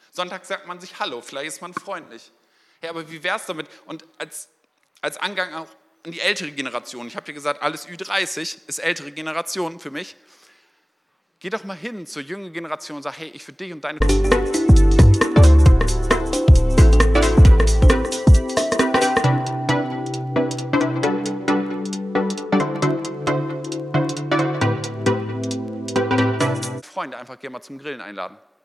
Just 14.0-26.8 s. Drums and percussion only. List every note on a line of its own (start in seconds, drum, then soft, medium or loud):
14.02 cross-stick medium
14.02 shaker soft
14.09 open hi-hat loud
14.09 shaker medium
14.24 shaker soft
14.31 cross-stick loud
14.31 closed hi-hat medium
14.31 shaker medium
14.46 shaker soft
14.54 open hi-hat loud
14.54 shaker medium
14.69 shaker soft
14.76 closed hi-hat medium
14.76 shaker soft
14.91 open hi-hat medium
14.91 shaker soft
14.99 kick loud
14.99 cross-stick medium
14.99 open hi-hat loud
14.99 shaker medium
15.14 closed hi-hat medium
15.14 shaker soft
15.21 cross-stick loud
15.21 closed hi-hat medium
15.21 shaker medium
15.37 shaker soft
15.43 open hi-hat loud
15.43 shaker medium
15.59 shaker soft
15.66 kick loud
15.66 closed hi-hat medium
15.66 shaker medium
15.80 cross-stick medium
15.80 shaker soft
15.88 open hi-hat loud
15.88 shaker medium
16.03 shaker soft
16.11 cross-stick loud
16.11 closed hi-hat medium
16.11 shaker medium
16.26 shaker soft
16.33 open hi-hat loud
16.33 shaker medium
16.48 kick loud
16.48 shaker soft
16.55 closed hi-hat medium
16.55 shaker medium
16.70 shaker soft
16.78 open hi-hat loud
16.78 shaker medium
16.92 closed hi-hat medium
16.92 shaker soft
17.00 cross-stick loud
17.00 closed hi-hat medium
17.00 shaker soft
17.15 shaker soft
17.23 open hi-hat loud
17.23 shaker medium
17.37 shaker soft
17.45 kick loud
17.45 closed hi-hat medium
17.45 shaker soft
17.59 cross-stick medium
17.59 shaker soft
17.67 open hi-hat loud
17.67 shaker medium
17.82 kick medium
17.82 shaker soft
17.89 cross-stick loud
17.89 closed hi-hat medium
17.89 shaker medium
18.05 cross-stick soft
18.05 shaker soft
18.12 open hi-hat loud
18.12 shaker medium
18.27 closed hi-hat soft
18.27 shaker soft
18.34 closed hi-hat medium
18.34 shaker medium
18.49 open hi-hat medium
18.49 shaker soft
18.57 cross-stick medium
18.57 open hi-hat loud
18.57 shaker medium
18.72 cross-stick medium
18.72 closed hi-hat medium
18.72 shaker soft
18.79 cross-stick medium
18.79 closed hi-hat medium
18.79 shaker medium
18.94 cross-stick medium
18.94 shaker soft
19.02 open hi-hat loud
19.02 shaker medium
19.16 cross-stick medium
19.16 shaker soft
19.24 closed hi-hat medium
19.47 closed hi-hat medium
19.69 closed hi-hat medium
20.06 closed hi-hat soft
20.14 closed hi-hat medium
20.51 closed hi-hat medium
20.58 closed hi-hat medium
20.81 closed hi-hat soft
21.03 closed hi-hat medium
21.26 closed hi-hat medium
21.48 closed hi-hat medium
21.85 closed hi-hat soft
21.93 closed hi-hat medium
22.30 closed hi-hat medium
22.38 closed hi-hat medium
22.60 closed hi-hat soft
22.82 closed hi-hat medium
23.05 closed hi-hat medium
23.27 closed hi-hat medium
23.64 closed hi-hat soft
23.72 closed hi-hat medium
24.09 closed hi-hat medium
24.17 closed hi-hat medium
24.39 closed hi-hat soft
24.61 closed hi-hat medium
24.84 closed hi-hat medium
25.06 closed hi-hat medium
25.43 closed hi-hat soft
25.51 closed hi-hat medium
25.88 closed hi-hat medium
25.96 closed hi-hat medium
26.18 closed hi-hat soft
26.40 closed hi-hat medium
26.40 shaker medium
26.55 shaker soft
26.63 closed hi-hat medium
26.63 shaker medium
26.78 shaker soft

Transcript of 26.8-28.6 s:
Freunde einfach gerne mal zum Grillen einladen.